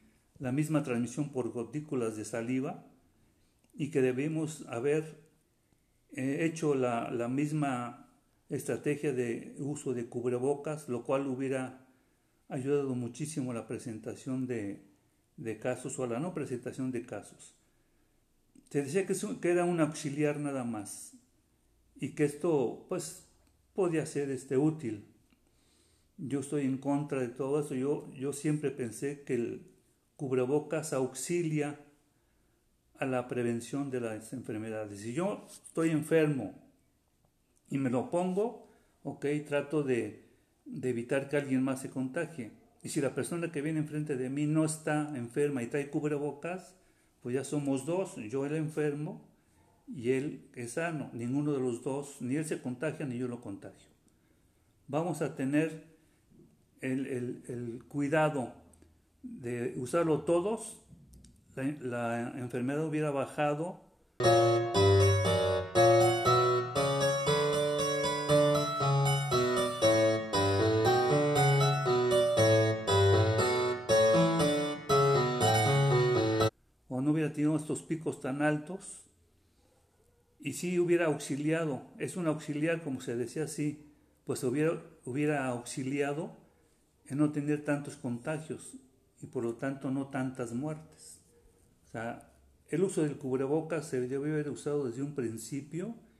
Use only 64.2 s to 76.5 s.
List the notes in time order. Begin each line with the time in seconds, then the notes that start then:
64.24 A#2 C#5
64.75 G2 B4
65.00 C#5
65.25 F#2 D5
65.75 A#2 C#5
66.00 F#5
66.25 B2 E5
66.76 C#3 D5
67.01 C#5
67.27 D3 B4
67.53 D5
67.79 C#5
68.04 B4
68.29 D3 D5
68.55 E5
68.81 C#3
69.06 F#5
69.31 B2 E5
69.57 D5
69.82 A2 C#5
70.33 G2 B4
70.59 A2
70.85 B2 G5
71.10 D3
71.35 C#3 F#5
71.60 E5
71.86 B2
72.11 D5
72.37 A2 C#5
72.88 G2 B4
73.13 A2
73.38 B2 A4
73.89 A2 C#5
74.14 E3
74.39 D3 D5
74.89 C#3 E5
75.15 B2
75.41 A2 F#5
75.47 G5
75.54 F#5
75.66 C#3
75.91 B2
76.15 A2
76.40 A2 E5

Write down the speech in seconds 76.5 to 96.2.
o no hubiera tenido estos picos tan altos y si hubiera auxiliado, es un auxiliar como se decía así, pues hubiera, hubiera auxiliado en no tener tantos contagios y por lo tanto no tantas muertes. O sea, el uso del cubrebocas se debe haber usado desde un principio